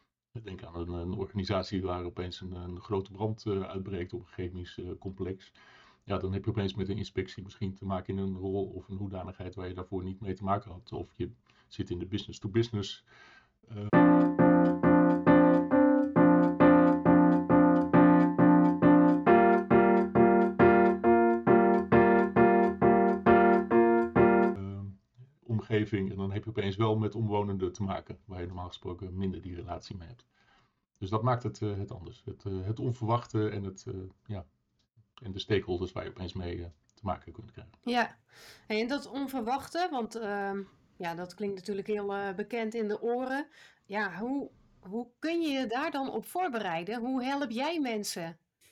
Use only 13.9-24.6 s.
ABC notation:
X:1
M:6/8
L:1/8
Q:3/8=45
K:Dm
V:1 name="Grand piano"
[F,CD] [F,CD] [F,CD] [F,CD] [CD] [F,CD] | [F,CD] [F,CD] [F,CD] [F,CD] [F,CD] [F,CD] | [G,B,F] [G,B,F] [G,B,F] [G,B,F] [B,F] [G,B,F] | [G,B,F] [G,B,F] [G,B,F] [G,B,F] [B,F] [G,B,F] |]